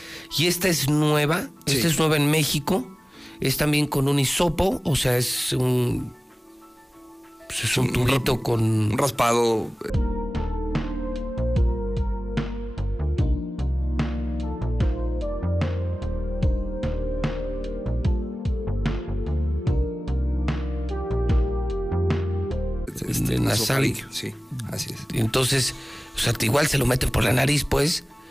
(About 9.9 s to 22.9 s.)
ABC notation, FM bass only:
X:1
M:4/4
L:1/16
Q:"Swing 16ths" 1/4=74
K:Cdor
V:1 name="FM bass" clef=bass
E,,,2 E,,,4- E,,, B,,,2 G,,,4- G,,, G,,, D,, | C,, z C,,4- C,, B,,,3 F,,, F,,3 E,,,2- | E,,,2 E,,,4- E,,, B,,, z3 G,,,2 G,,, D,,2 | C,, z C,,4- C,, B,,,3 F,,, F,,3 E,,,2 |]